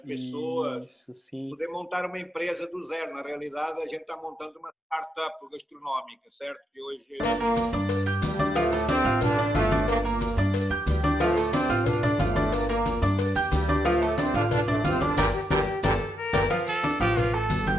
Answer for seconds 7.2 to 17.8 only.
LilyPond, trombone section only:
\new Staff \with { instrumentName = "Trombone section" } { \clef bass \time 4/4 \key d \minor \tempo 4 = 181 <bes, bes>8 <bes, bes>4 r4. <g, g>4 | <a, a>4 <c c'>4 <d d'>4 <a, a>4 | <bes, bes>8 <bes, bes>4 r4. <g, g>4 | <a, a>4 <c c'>4 <d d'>4 <a, a>4 |
<bes, bes>8 <bes, bes>4 r4. <g, g>4 | <a, a>4 <c c'>8 <d d'>8 <d d'>8 <a, a>8 <c c'>8 <d d'>8 | <bes, d g>8 r8 <bes, d g>8 r8 <bes, d g>8 r4 <bes, d g>8 | r1 | }